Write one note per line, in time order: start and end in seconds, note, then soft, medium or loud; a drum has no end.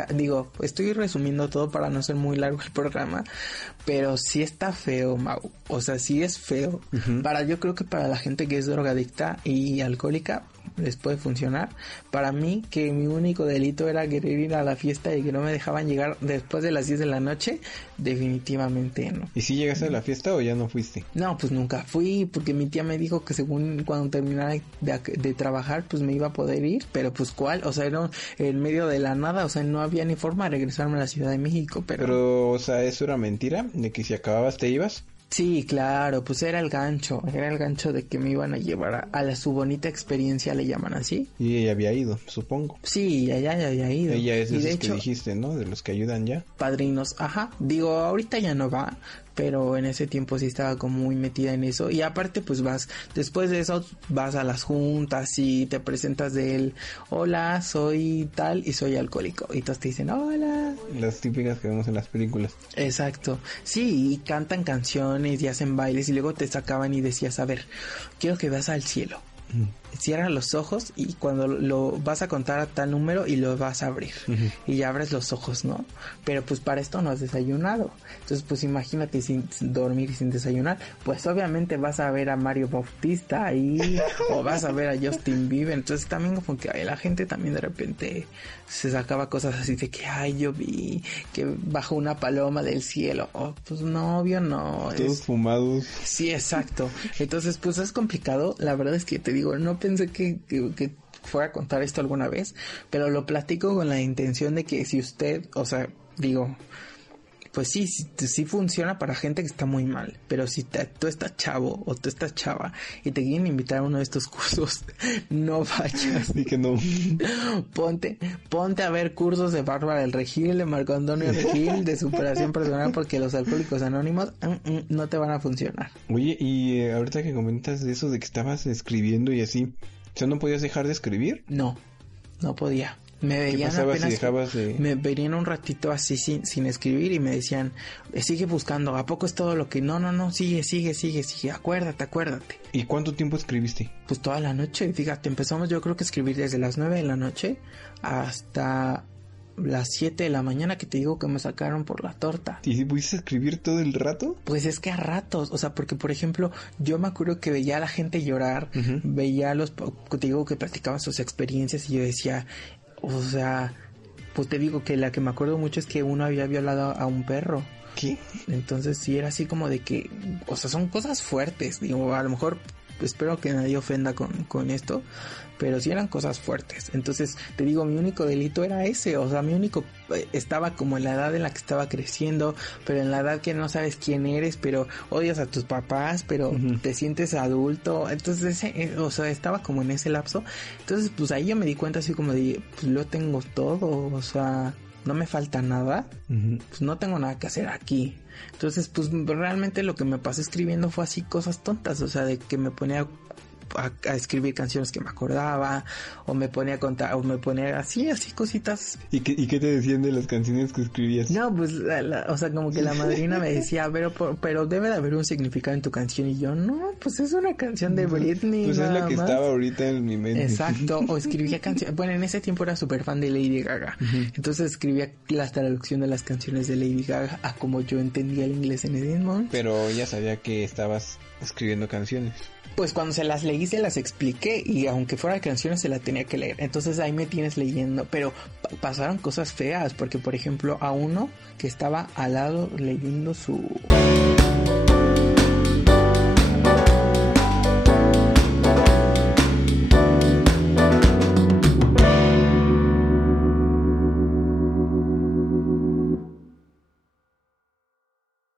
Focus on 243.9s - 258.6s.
243.90 244.31 D2 loud
243.90 244.62 D3 medium
243.90 244.87 E3 medium
243.90 244.31 A3 medium
243.90 244.32 D4 medium
243.90 245.85 D4 medium
243.90 244.32 E4 medium
243.90 244.32 F#4 medium
243.90 244.87 F#4 medium
243.90 244.87 C#5 medium
243.90 244.32 C#5 loud
243.90 tambourine medium
244.16 ride medium
244.16 tambourine soft
244.38 244.67 C#2 medium
244.38 244.65 D5 medium
244.38 244.65 F#5 medium
244.38 kick medium
244.38 snare loud
244.38 clap loud
244.38 ride medium
244.38 tambourine loud
244.66 244.85 A1 loud
244.66 245.13 B4 medium
244.66 244.88 D5 medium
244.66 ride medium
244.66 tambourine medium
244.87 245.30 F#1 loud
244.87 245.86 F#3 medium
244.87 245.69 C4 loud
244.87 245.86 C4 medium
244.87 245.70 D4 medium
244.87 245.70 F#4 medium
244.87 245.85 A4 medium
244.87 245.70 A4 medium
244.87 245.70 D5 loud
244.87 kick loud
244.87 clap medium
244.87 ride medium
244.87 tambourine medium
245.16 ride medium
245.16 tambourine medium
245.37 245.80 F#1 medium
245.37 snare loud
245.37 clap medium
245.37 ride medium
245.37 tambourine medium
245.65 ride medium
245.65 tambourine medium
245.86 246.29 G1 loud
245.86 246.60 G2 medium
245.86 247.83 G3 medium
245.86 251.94 B3 medium
245.86 246.30 B3 medium
245.86 246.30 F#4 medium
245.86 246.30 G4 medium
245.86 249.86 A4 medium
245.86 246.30 A4 medium
245.86 246.30 D5 loud
245.86 247.83 F#5 medium
245.86 kick loud
245.86 ride medium
245.86 tambourine medium
246.14 ride medium
246.14 tambourine medium
246.37 246.79 D2 medium
246.37 kick medium
246.37 snare loud
246.37 clap loud
246.37 ride medium
246.37 tambourine loud
246.64 246.70 B3 loud
246.64 246.70 F#4 medium
246.64 246.71 G4 medium
246.64 246.71 A4 medium
246.64 246.71 D5 loud
246.64 ride medium
246.64 tambourine medium
246.75 247.31 B3 loud
246.75 247.31 F#4 medium
246.75 247.31 G4 medium
246.75 247.31 A4 medium
246.75 247.31 C#5 loud
246.75 snare soft
246.86 247.29 B1 medium
246.86 kick loud
246.86 clap medium
246.86 ride medium
246.86 tambourine medium
247.14 ride medium
247.14 tambourine medium
247.35 247.78 G1 loud
247.35 247.63 G5 medium
247.35 247.62 B5 medium
247.35 snare loud
247.35 clap medium
247.35 ride medium
247.35 tambourine medium
247.50 snare soft
247.63 248.11 B4 medium
247.63 248.11 D5 medium
247.63 ride medium
247.63 tambourine medium
247.86 248.28 A1 medium
247.86 248.60 A2 medium
247.86 249.89 G3 medium
247.86 248.29 B3 medium
247.86 249.89 C#4 medium
247.86 248.29 E4 medium
247.86 248.29 G4 medium
247.86 248.29 A4 medium
247.86 248.30 C#5 loud
247.86 kick loud
247.86 ride medium
247.86 tambourine medium
248.13 ride medium
248.13 tambourine medium
248.36 248.79 C#2 loud
248.36 kick loud
248.36 snare loud
248.36 clap loud
248.36 ride medium
248.36 tambourine loud
248.63 248.69 B3 medium
248.63 248.70 E4 medium
248.63 248.70 G4 medium
248.63 248.70 A4 medium
248.63 248.70 C#5 loud
248.63 ride medium
248.63 tambourine medium
248.75 249.32 B3 loud
248.75 249.33 E4 medium
248.75 249.33 G4 medium
248.75 249.33 A4 medium
248.75 248.81 B4 medium
248.75 snare soft
248.83 249.36 C#5 loud
248.83 kick loud
248.83 clap medium
248.83 ride medium
248.83 tambourine medium
248.87 249.30 B1 loud
249.15 ride medium
249.15 tambourine medium
249.38 249.83 C#2 medium
249.38 snare loud
249.38 clap medium
249.38 ride medium
249.38 tambourine medium
249.68 ride medium
249.68 tambourine medium
249.91 250.38 D2 medium
249.91 250.74 D3 medium
249.91 251.97 E3 medium
249.91 250.38 B3 medium
249.91 251.97 D4 medium
249.91 250.39 E4 medium
249.91 251.97 F#4 medium
249.91 250.39 F#4 medium
249.91 250.39 A4 medium
249.91 250.39 D5 medium
249.91 kick loud
249.91 ride medium
249.91 tambourine medium
250.21 ride medium
250.21 tambourine medium
250.46 250.95 E2 loud
250.46 kick medium
250.46 snare loud
250.46 clap loud
250.46 ride medium
250.46 tambourine loud
250.76 250.84 B3 loud
250.76 250.84 E4 medium
250.76 250.85 F#4 medium
250.76 250.85 A4 medium
250.76 250.85 D5 loud
250.76 ride medium
250.76 tambourine medium
250.89 251.56 B3 medium
250.89 251.57 E4 medium
250.89 251.57 F#4 medium
250.89 251.57 A4 medium
250.89 251.57 E5 loud
250.89 snare soft
251.03 251.55 F#2 medium
251.03 kick loud
251.03 snare medium
251.03 clap medium
251.03 tambourine medium
251.20 snare medium
251.37 high tom medium
251.37 tambourine medium
251.50 high tom medium
251.63 251.94 C#2 medium
251.63 clap medium
251.63 mid tom medium
251.63 tambourine medium
251.81 mid tom medium
251.95 256.15 D2 medium
251.95 256.15 E3 medium
251.95 256.12 B3 loud
251.95 256.15 B3 medium
251.95 256.15 D4 medium
251.95 256.14 E4 medium
251.95 256.14 F#4 medium
251.95 kick loud
251.95 clap medium
251.95 crash medium
252.00 256.17 F#4 medium
252.00 256.19 D5 loud